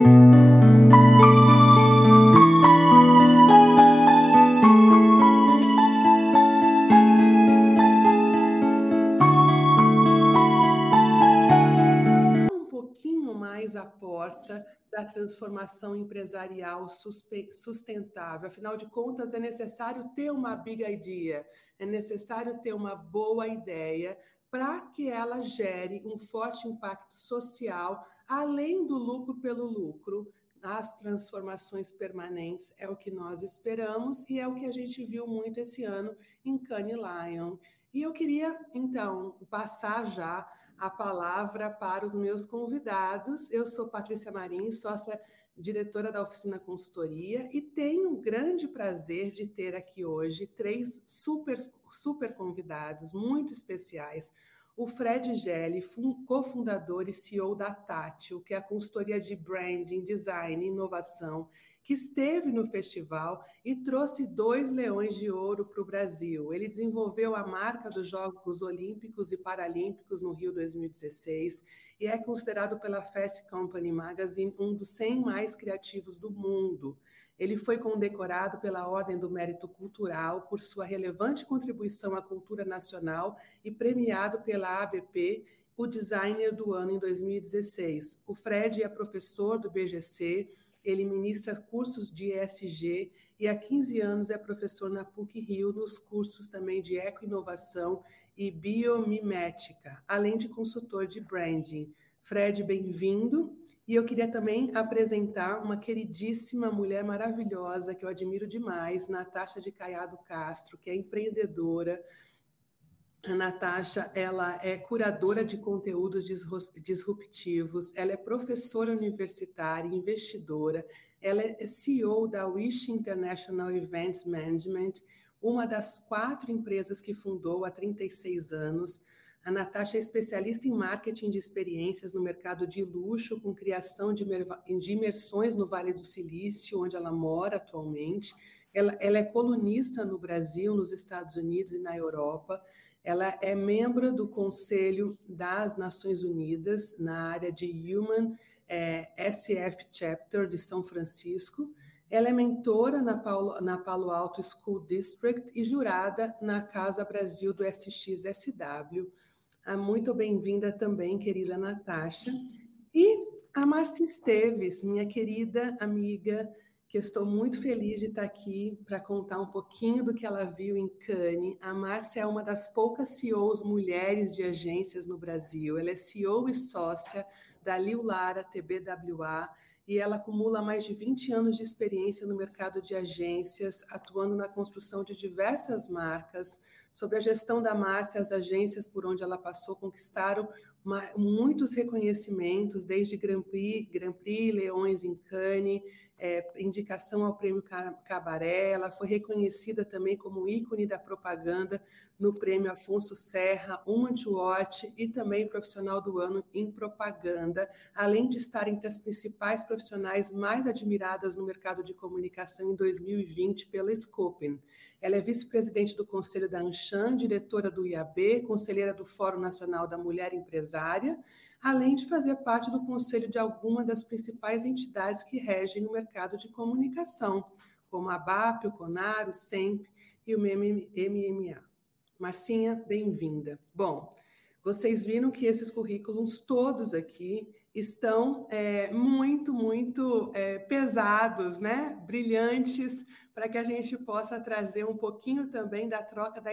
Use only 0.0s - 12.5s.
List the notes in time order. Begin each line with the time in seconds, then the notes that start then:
Already playing: B3 F#4 A4
0.05 B2
0.33 D4
0.62 A3
0.90 D4 B5
1.19 A4 D6
1.48 D4
1.76 A4
2.05 A3
2.33 E3 C#6
2.63 D4 B5
2.91 B3
3.20 D4
3.48 G#4 G#5
3.77 D4 G#5
4.07 A5
4.34 B3
4.62 A3 G#4 C#6
4.90 E4 C#6
5.19 C#4 B5
5.47 D4
5.62 E4
5.78 A5
6.04 E4
6.33 C#4 A5
6.62 E4
6.90 A3 G#4 G#5
7.19 E4
7.47 C#4
7.76 E4 A5
8.05 G#4
8.34 E4
8.62 C#4
8.91 E4
9.20 D3 F#4 C#6
9.48 E4
9.77 A3 C#6
10.06 E4
10.34 F#4 B5
10.63 E4
10.92 A3 A5
11.21 E4 G#5
11.49 D3 F#4 F#5
11.77 E4
12.06 A3
12.35 E4